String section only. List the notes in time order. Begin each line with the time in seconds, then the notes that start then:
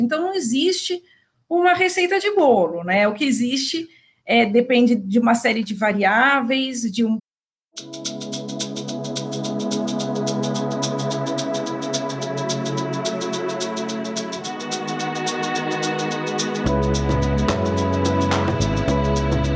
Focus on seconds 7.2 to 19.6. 7.77 C#3 G#3 B3 E4
12.22 F#3 A3
14.44 D#3 G#3 B3 F#4
16.66 C#3 E4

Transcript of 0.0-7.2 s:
Então, não existe uma receita de bolo, né? O que existe é, depende de uma série de variáveis, de,